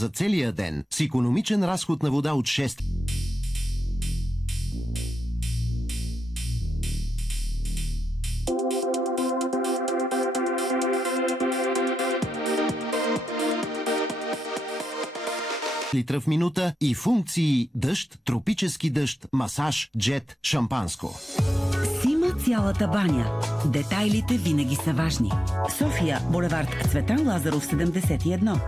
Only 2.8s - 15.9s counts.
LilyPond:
<<
  \new Staff \with { instrumentName = "Supersaw synth" } { \time 4/4 \key ees \mixolydian \tempo 4 = 128 r1 | r1 | r1 | <c' f' g'>8. <c' f' g'>8. <c' f' c''>8 r16 <c' f' g'>8. <c' f' g'>8 <c' f' g'>8 |
<c' f' g'>8. <c' f' g'>8. <c' f' c''>8 r16 <c' f' g'>8. <c' f' g'>8 <c' f' g'>8 | <bes ees' g'>8. <bes ees' g'>8. <bes ees' c''>8 r16 <bes ees' f'>8. <bes g'>8 <bes ees' g'>8 | <bes ees' g'>8. <bes ees' g'>8. <bes ees' c''>8 r16 <bes ees' f'>16 <bes ees' f'>8 r16 <bes ees' bes'>8. | }
  \new Staff \with { instrumentName = "Detuned saw bass" } { \clef bass \time 4/4 \key ees \mixolydian f,,1 | bes,,1 | ees,,1 | r1 |
r1 | r1 | r1 | }
  \new DrumStaff \with { instrumentName = "Drums" } \drummode { \time 4/4 r8 hho8 r16 hho16 hho8 r8 hho8 r8 hho8 | r8 hho8 r8 hho8 r8 hho8 r8 hho8 | r8 hho8 r16 hho16 hho8 r16 hho16 hho8 r8 hho8 | hh16 hh16 hho16 hh16 hh16 hh16 hho16 hh16 hh16 hh16 hho16 hh16 hh16 hh16 hho16 hh16 |
hh16 hh16 hho16 hh16 hh16 hho16 hho16 hh16 hh16 hh16 hho16 hh16 hh16 hh16 hho16 hh16 | <hh bd>16 hh16 hho16 hh16 <hh bd>16 hh16 hho16 hh16 <hh bd>16 hh16 hho16 hh16 <hh bd>16 hh16 hho16 hh16 | <hh bd>16 hh16 <hho bd>16 hh16 <hh bd>16 hho16 <hho bd>16 hh16 <hh bd>16 <hh bd>16 <hho bd>16 <hh bd>16 \tuplet 3/2 { sn8 sn8 sn8 } | }
>>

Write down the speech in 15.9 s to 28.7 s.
литра в минута и функции дъжд, тропически дъжд, масаж, джет, шампанско. Цялата баня. Детайлите винаги са важни. София, булевард Цветан Лазаров 71.